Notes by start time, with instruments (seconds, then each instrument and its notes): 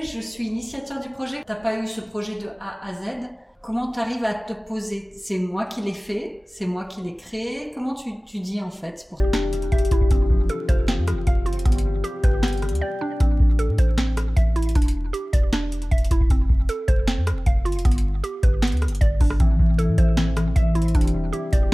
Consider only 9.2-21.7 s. Already playing: 808-style bass E1, harp G3 C4 D4 E4 G4 E5, synth pluck D4 G4 D5
9.33 harp G3, synth pluck D4, snare, closed hi-hat
9.53 harp G3, closed hi-hat
9.62 closed hi-hat
9.72 808-style bass E1, harp G4, synth pluck E5, kick, closed hi-hat
9.78 closed hi-hat
9.85 closed hi-hat
9.91 808-style bass E1, harp D4, synth pluck E4, kick, closed hi-hat
10.01 kick
10.11 808-style bass F1, harp F3, synth pluck C4, kick, closed hi-hat
10.30 808-style bass F1, harp F3, kick
10.49 harp F4, synth pluck A4, closed hi-hat
10.69 808-style bass F1, synth pluck C5, harp F5, kick, closed hi-hat
10.88 harp F3, synth pluck C4, snare, closed hi-hat
10.98 808-style bass F2
11.07 harp F3, cross-stick, closed hi-hat
11.12 808-style bass F1
11.27 808-style bass F1, harp F5, synth pluck F5, kick, closed hi-hat
11.46 808-style bass G1, harp C4, synth pluck F4, closed hi-hat
11.53 808-style bass F1, closed hi-hat
11.59 closed hi-hat
11.65 808-style bass G1, harp G3, synth pluck B3, kick, closed hi-hat
11.72 closed hi-hat
11.78 closed hi-hat
11.85 harp G3
12.04 synth pluck G4, harp G4, closed hi-hat
12.23 808-style bass G1, synth pluck B4, harp G5, kick, closed hi-hat
12.43 harp G3, synth pluck B3, snare, closed hi-hat
12.48 closed hi-hat
12.53 closed hi-hat
12.57 closed hi-hat
12.62 harp G3, cross-stick, closed hi-hat
12.69 808-style bass D2, closed hi-hat
12.75 closed hi-hat
12.81 synth pluck D5, harp G5
13.01 harp D4, synth pluck D4
13.20 808-style bass A1, synth pluck C4, kick, closed hi-hat
13.40 808-style bass A1, kick
13.59 synth pluck A4, closed hi-hat
13.69 808-style bass A2
13.78 808-style bass A1, synth pluck C5, kick, closed hi-hat
13.98 synth pluck C4, snare, closed hi-hat
14.17 cross-stick, closed hi-hat
14.36 808-style bass A1, synth pluck E5, kick, closed hi-hat
14.56 synth pluck E4, closed hi-hat
14.62 closed hi-hat
14.69 closed hi-hat
14.75 808-style bass E1, synth pluck D4, kick, closed hi-hat
14.82 closed hi-hat
14.88 closed hi-hat
15.13 synth pluck G4, closed hi-hat
15.33 808-style bass E1, synth pluck D5, kick, closed hi-hat
15.53 synth pluck D4, snare, closed hi-hat
15.72 closed hi-hat
15.82 closed hi-hat
15.91 808-style bass E1, synth pluck E5, kick, closed hi-hat
15.98 closed hi-hat
16.04 closed hi-hat
16.11 808-style bass E1, synth pluck E4, kick, closed hi-hat
16.21 kick
16.30 808-style bass F1, synth pluck C4, kick, closed hi-hat
16.50 808-style bass F1, kick
16.69 synth pluck A4, closed hi-hat
16.88 808-style bass F1, synth pluck C5, kick, closed hi-hat
17.07 synth pluck C4, snare, closed hi-hat
17.17 808-style bass F2
17.27 cross-stick, closed hi-hat
17.32 808-style bass F1
17.46 808-style bass F1, synth pluck F5, kick, closed hi-hat
17.65 808-style bass G1, synth pluck F4, closed hi-hat
17.72 808-style bass F1, closed hi-hat
17.79 closed hi-hat
17.85 808-style bass G1, synth pluck B3, kick, closed hi-hat
17.91 closed hi-hat
17.98 closed hi-hat
18.24 synth pluck G4, closed hi-hat
18.43 808-style bass G1, synth pluck B4, kick, closed hi-hat
18.62 synth pluck B3, snare, closed hi-hat
18.67 closed hi-hat
18.72 808-style bass D2, closed hi-hat
18.77 closed hi-hat
18.82 cross-stick, closed hi-hat
18.87 808-style bass G1, closed hi-hat
18.95 closed hi-hat
19.01 808-style bass G1, synth pluck D5, kick, closed hi-hat
19.20 808-style bass G1, synth pluck D4, kick, open hi-hat
19.30 cross-stick
19.40 808-style bass A1, harp E3, synth pluck C4, kick, closed hi-hat
19.59 808-style bass A1, harp E3, kick
19.78 harp E4, synth pluck A4, closed hi-hat
19.88 808-style bass A2
19.98 808-style bass A1, synth pluck C5, harp E5, kick, closed hi-hat
20.17 harp E3, synth pluck C4, snare, closed hi-hat
20.37 harp E3, cross-stick, closed hi-hat
20.56 808-style bass A1, synth pluck E5, harp E5, kick, closed hi-hat
20.75 harp C4, synth pluck E4, closed hi-hat
20.82 closed hi-hat
20.88 closed hi-hat
20.94 808-style bass E1, harp G3, synth pluck D4, kick, closed hi-hat
21.01 closed hi-hat
21.08 closed hi-hat
21.14 harp G3
21.33 harp E4, synth pluck G4, closed hi-hat
21.52 808-style bass E1, harp G4, synth pluck D5, kick, closed hi-hat